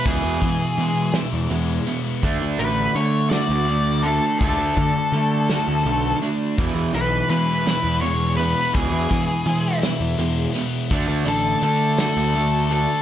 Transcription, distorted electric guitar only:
X:1
M:6/8
L:1/8
Q:3/8=55
K:Emix
V:1 name="Distorted electric guitar" clef=bass
[E,,B,,E,] [E,,B,,] [E,,B,,] [E,,B,,] [E,,B,,] [E,,B,,] | [D,A,D] [D,A,] [D,A,] [D,A,] [D,A,] [D,A,] | [D,A,D] [D,A,] [D,A,] [D,A,] [D,A,] [D,A,] | [E,,B,,E,] [E,,B,,] [E,,B,,] [E,,B,,] [E,,B,,] [E,,B,,] |
[E,,B,,E,] [E,,B,,] [E,,B,,] [E,,B,,] [E,,B,,] [E,,B,,] | [D,A,D] [D,A,] [D,A,] [D,A,] [D,A,] [D,A,] |]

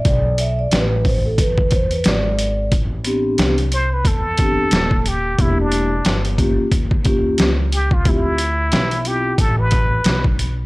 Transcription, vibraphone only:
X:1
M:4/4
L:1/16
Q:"Swing 16ths" 1/4=90
K:Am
V:1 name="Vibraphone"
d2 e d B2 c A B2 c B d4 | z2 [B,CDG]2 z6 [B,CDG]2 z4 | [_B,DEG]2 z4 [B,^CFG]2 z2 [^A,C^EG]2 z4 | [CEFG]2 z4 [CEFG]2 z8 |]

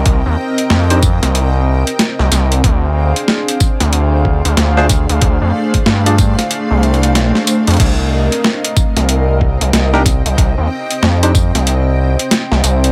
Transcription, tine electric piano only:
X:1
M:4/4
L:1/16
Q:"Swing 16ths" 1/4=93
K:Cm
V:1 name="Tine electric piano"
z4 z [DEGc] z8 z2 | z12 z [DFAc] z2 | z4 z [DFAd] z8 z2 | z12 z [DEGB] z2 |
z4 z [DEGc] z8 z2 |]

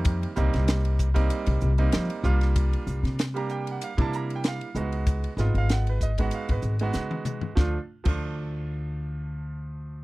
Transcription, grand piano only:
X:1
M:4/4
L:1/16
Q:"Swing 16ths" 1/4=96
K:Dphr
V:1 name="Grand piano"
=e2 z12 z2 | z4 z b g ^f =f a b g f4 | z3 f ^f =B ^d f =f B z6 | z16 |]
V:2 name="Grand piano"
[E,G,B,C]2 [G,B,CE]4 z [G,B,CE]4 [G,B,CE]3 [G,B,DF]2- | [G,B,DF]4 z [G,B,DG]4 [G,B,D=E]4 z [^G,=B,^D^F]2- | [^G,=B,^D^F]2 [G,B,D=F]4 z [G,B,D^F]4 [G,B,DF]4 z | [F,A,DF] z2 [F,A,DF]12- [F,A,DF] |]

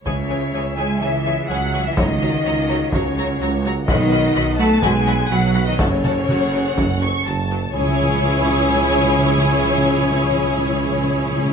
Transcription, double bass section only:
X:1
M:4/4
L:1/8
Q:1/4=125
K:C#m
V:1 name="Double bass section" clef=bass
C,,2 C,,2 C,,2 C,,2 | C,,2 C,,2 C,,2 C,,2 | B,,,2 B,,,2 B,,,2 B,,,2 | F,,,2 F,,,2 F,,,2 F,,,2 |
C,,8- | C,,8 |]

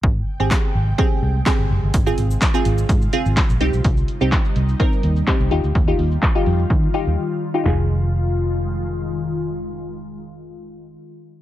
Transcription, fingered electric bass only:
X:1
M:4/4
L:1/16
Q:1/4=126
K:Fm
V:1 name="Fingered electric bass" clef=bass
A,,,2 z A,,, z2 A,,,2 z2 C,,2 z G,,, _G,,, =G,,, | z2 A,,,2 z2 A,,,2 A,,2 z A,,, z B,,, C,, =B,,, | C,,2 z C,, z2 C,,2 z2 E,,2 z C,, E,, =D,, | E,,2 E,,2 z2 F,,2 E,2 z E,, z4 |
F,,,16- | F,,,16 |]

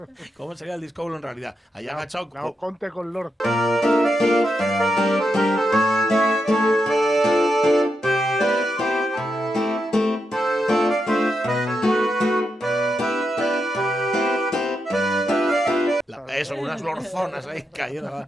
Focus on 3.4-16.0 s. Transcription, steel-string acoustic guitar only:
X:1
M:3/4
L:1/8
Q:"Swing" 1/4=157
K:Dm
V:1 name="Steel-string acoustic guitar"
B,,2 [B,DFA] z [B,DFA] z | G,,2 [G,CDG] z [G,CDG] z | A,,2 [A,^CEA] z [A,CEA] z | D,2 [CDFA] z [CDFA] z |
[K:C] C,2 [B,CEG] z [B,CEG] z | C,2 [A,CEG] z [A,CEG] z | D,2 [A,CDF] z [A,CDF] z | B,,2 [A,B,^D^F] z [A,B,DF] z |
B,,2 [B,DEG] z [B,DEG] z | C,2 [B,CEG] z [B,CEG] z | G,,2 [B,DFG] z [B,DFG] z |]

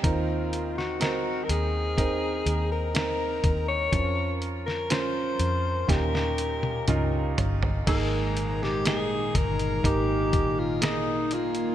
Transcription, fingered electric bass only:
X:1
M:4/4
L:1/8
Q:1/4=61
K:Ebdor
V:1 name="Fingered electric bass" clef=bass
E,,3 E,,2 E,,2 E,, | F,,3 F,, E,,2 D,, =G,,, | [K:Ab] A,,,3 G,,, A,,,4 |]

